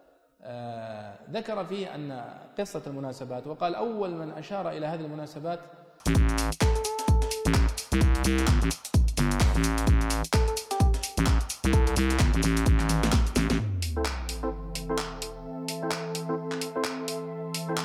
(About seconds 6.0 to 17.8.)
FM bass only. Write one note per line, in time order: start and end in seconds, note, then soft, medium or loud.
6.06 6.13 A1 loud
6.15 6.50 A1 loud
7.45 7.66 A1 loud
7.92 8.23 C2 loud
8.24 8.46 C2 loud
8.48 8.59 G1 loud
8.62 8.69 A1 medium
9.17 9.52 G1 loud
9.55 9.86 A1 loud
9.87 10.22 A1 loud
11.17 11.38 A1 loud
11.64 11.95 C2 loud
11.96 12.18 C2 loud
12.20 12.31 G1 loud
12.34 12.41 A1 loud
12.43 12.65 A1 loud
12.66 13.11 A1 loud
13.36 13.48 A1 loud
13.50 13.58 A1 loud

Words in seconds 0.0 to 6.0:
آه، ذكر فيه أن قصة المناسبات وقال أول من أشار إلى هذه المناسبات